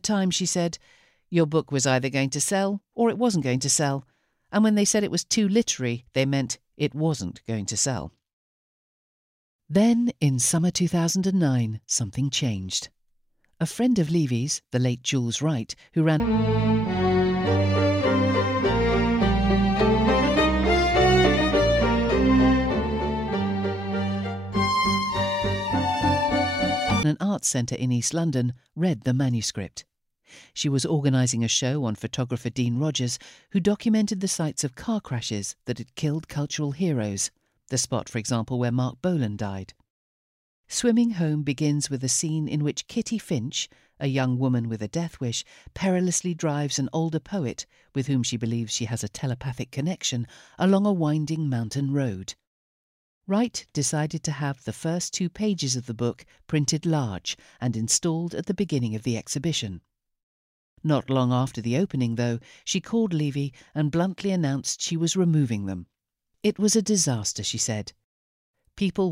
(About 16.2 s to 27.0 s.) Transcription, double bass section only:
16.29 16.86 A1 medium
16.88 17.45 F#1 medium
17.46 17.97 G2 medium
18.04 18.55 G2 medium
18.62 19.14 A#1 medium
19.21 19.71 A#1 medium
19.78 20.30 C2 medium
20.37 20.88 C2 medium
20.95 21.45 C2 medium
21.52 22.03 A#1 medium
22.11 22.63 C2 medium
22.71 23.25 D2 medium
23.32 23.86 G2 medium
23.93 24.47 G2 medium
24.54 24.62 G1 medium
24.84 24.92 G1 medium
25.13 25.21 G1 medium
25.43 25.51 G1 medium
25.72 25.80 F#1 medium
26.01 26.09 F#1 medium
26.31 26.39 F#1 medium
26.60 26.68 F#1 medium
26.90 26.98 G1 medium

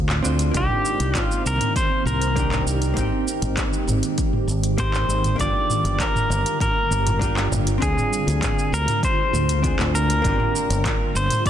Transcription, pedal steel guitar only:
0.57 1.18 G4 medium
1.18 1.43 F4 medium
1.47 1.76 A#4 medium
1.77 2.06 C5 loud
2.07 2.63 A#4 medium
4.80 5.36 C5 medium
5.41 6.02 D5 loud
6.01 6.60 A#4 medium
6.62 7.48 A#4 medium
7.82 8.76 G#4 medium
8.74 9.04 A#4 medium
9.05 9.91 C5 loud
9.95 11.19 A#4 medium
11.16 11.46 C5 medium

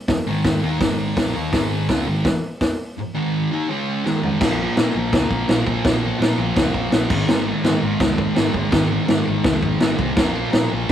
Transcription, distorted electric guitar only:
0.09 muted distorted electric guitar stroke medium
0.27 0.62 G#2 medium
0.27 0.59 D#3 loud
0.27 0.62 G#3 loud
0.61 0.78 D#3 medium
0.61 0.79 A#3 medium
0.61 0.80 D#4 medium
0.79 1.15 G#2 medium
0.79 1.16 D#3 medium
0.79 1.16 G#3 loud
1.16 1.34 A#2 loud
1.16 1.34 F3 loud
1.16 1.33 A#3 loud
1.34 1.51 D#3 medium
1.34 1.52 A#3 loud
1.34 1.53 D#4 loud
1.51 1.88 G#2 medium
1.51 1.88 D#3 medium
1.51 1.88 G#3 loud
1.89 2.06 C#3 loud
1.89 2.07 G#3 medium
1.89 2.07 C#4 loud
2.07 2.24 G#2 medium
2.07 2.25 D#3 medium
2.07 2.25 G#3 medium
2.98 muted distorted electric guitar stroke medium
3.14 3.50 G#2 loud
3.14 3.50 D#3 loud
3.14 3.51 G#3 loud
3.51 3.69 D#3 medium
3.51 3.69 A#3 medium
3.51 3.70 D#4 medium
3.69 4.05 C#3 medium
3.69 4.05 G#3 loud
3.69 4.06 C#4 medium
4.06 4.41 G#2 medium
4.06 4.39 D#3 medium
4.06 4.41 G#3 medium
4.39 4.76 A#2 loud
4.39 4.62 F3 loud
4.43 4.59 A#3 medium
4.59 4.78 F3 medium
4.59 4.80 A#3 medium
4.76 5.13 A#2 medium
4.76 4.97 F3 medium
4.80 4.93 A#3 loud
4.94 5.49 F3 medium
4.94 5.50 A#3 medium
5.48 5.84 A#2 medium
5.48 5.68 F3 medium
5.48 5.65 A#3 medium
5.66 5.86 F3 medium
5.66 5.88 A#3 medium
5.85 6.18 A#2 medium
5.85 6.05 F3 loud
5.85 6.02 A#3 loud
6.03 6.20 F3 medium
6.03 6.22 A#3 medium
6.19 6.56 A#2 medium
6.19 6.41 F3 loud
6.23 6.37 A#3 loud
6.38 6.93 F3 medium
6.38 6.95 A#3 medium
6.92 7.09 A#2 medium
6.92 7.09 F3 medium
6.92 7.11 A#3 medium
7.10 7.27 G#2 medium
7.10 7.29 D#3 medium
7.10 7.31 G#3 loud
7.28 7.64 G#2 loud
7.28 7.50 D#3 loud
7.28 7.46 G#3 loud
7.47 7.68 G#3 medium
7.51 7.66 D#3 medium
7.64 8.35 G#2 medium
7.64 7.85 D#3 loud
7.64 7.81 G#3 loud
7.82 8.38 G#3 medium
7.86 8.37 D#3 medium
8.35 8.69 G#2 medium
8.35 8.56 D#3 medium
8.35 8.52 G#3 loud
8.53 8.72 D#3 medium
8.53 8.73 G#3 medium
8.71 9.05 G#2 medium
8.71 8.91 D#3 loud
8.71 8.87 G#3 loud
8.88 9.07 D#3 medium
8.88 9.09 G#3 medium
9.06 9.44 G#2 medium
9.06 9.28 D#3 medium
9.06 9.24 G#3 loud
9.25 9.82 G#3 medium
9.29 9.81 D#3 medium
9.80 10.15 G#2 medium
9.80 10.00 D#3 medium
9.80 9.96 G#3 medium
9.97 10.14 D#3 medium
9.97 10.15 G#3 medium
10.15 10.50 A#2 loud
10.15 10.36 F3 loud
10.15 10.32 A#3 loud
10.33 10.52 F3 medium
10.33 10.54 A#3 medium
10.50 10.88 A#2 loud
10.50 10.73 F3 loud
10.50 10.69 A#3 medium
10.70 10.91 A#3 medium
10.74 10.91 F3 medium

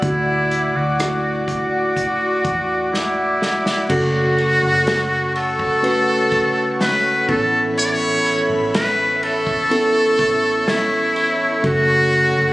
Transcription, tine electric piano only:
0.02 1.44 A2 soft
0.02 0.94 A3 medium
0.02 0.94 D4 soft
0.02 0.95 E4 soft
0.02 0.95 F#4 medium
0.99 2.83 A3 medium
0.99 2.83 D4 medium
0.99 2.83 E4 medium
0.99 2.84 F#4 medium
3.89 5.31 C#3 medium
3.89 5.73 A3 medium
3.89 5.74 C#4 medium
3.89 5.74 F#4 medium
3.89 5.74 A4 medium
5.82 7.28 A3 medium
5.82 7.27 C#4 medium
5.82 7.28 F#4 medium
5.82 7.29 B4 medium
7.28 8.70 A2 medium
7.28 8.70 E3 medium
7.28 9.12 B3 medium
7.28 9.12 C#4 medium
7.28 9.12 E4 medium
7.28 9.13 A4 medium
9.70 11.54 B3 medium
9.70 11.54 C#4 medium
9.70 11.54 E4 medium
9.70 11.55 A4 medium
11.63 12.52 C#3 medium
11.63 12.52 A3 medium
11.63 12.52 C#4 medium
11.63 12.52 F#4 medium
11.63 12.52 A4 medium

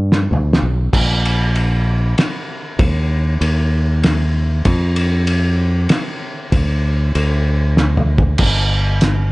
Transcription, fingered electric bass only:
0.00 0.26 G2 loud
0.31 0.58 D2 medium
0.62 0.90 B1 medium
0.93 2.13 A#1 medium
2.79 3.37 D#2 medium
3.41 4.62 D#2 medium
4.66 5.86 F2 loud
6.52 7.11 D2 loud
7.15 8.35 D2 medium
8.39 9.32 G1 medium

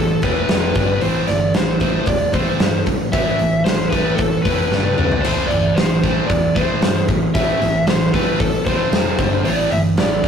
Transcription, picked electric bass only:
0.00 0.18 A1 medium
0.23 0.44 E1 medium
0.50 0.71 F1 medium
0.76 0.97 G1 medium
1.02 1.23 A1 medium
1.28 1.49 G1 medium
1.55 1.97 A1 medium
2.07 2.29 E1 medium
2.34 2.55 A1 medium
2.60 2.81 G2 medium
2.87 3.08 A1 medium
3.13 3.34 A1 medium
3.40 3.61 A1 medium
3.66 3.87 A1 medium
3.92 4.13 A1 medium
4.19 4.40 A1 medium
4.45 4.71 F1 medium
4.71 4.92 G1 medium
4.97 5.19 D2 medium
5.24 5.45 A1 medium
5.50 5.71 G1 medium
5.76 6.19 A1 medium
6.30 6.51 E1 medium
6.56 6.77 A1 medium
6.83 7.04 G2 medium
7.09 7.30 A1 medium
7.35 7.56 A1 medium
7.61 7.82 A1 medium
7.87 8.08 A1 medium
8.14 8.35 A1 medium
8.40 8.61 A1 medium
8.66 8.88 A1 medium
8.92 9.13 F1 medium
9.18 9.40 G1 medium
9.45 9.66 A1 medium
9.71 9.93 G1 medium
9.97 10.28 A1 loud

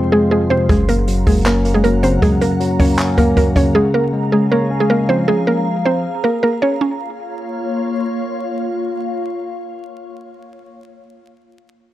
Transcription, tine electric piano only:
0.00 0.12 F2 loud
0.00 0.50 C3 medium
0.00 0.31 F3 medium
0.00 0.12 G#3 medium
0.00 0.71 C4 loud
0.12 0.69 G#3 medium
0.31 0.69 F3 medium
0.50 0.69 C3 medium
0.69 1.65 F#2 loud
1.07 1.83 F#3 medium
1.27 1.64 A#3 medium
1.46 2.41 C#4 loud
1.65 2.60 A#3 medium
1.84 2.59 F#3 medium
2.03 2.99 C#3 medium
2.22 3.18 F#2 loud
2.60 3.35 F#3 medium
2.79 3.16 A#3 medium
2.98 3.75 C#4 loud
3.18 3.75 A#3 medium
3.37 3.75 F#3 medium
3.56 3.74 C#3 medium
3.75 4.71 C#3 loud
4.13 4.89 G#3 loud
4.32 4.70 C#4 medium
4.52 5.47 C#5 loud
4.71 5.66 C#4 medium
4.90 5.85 G#3 medium
5.09 6.04 F3 medium

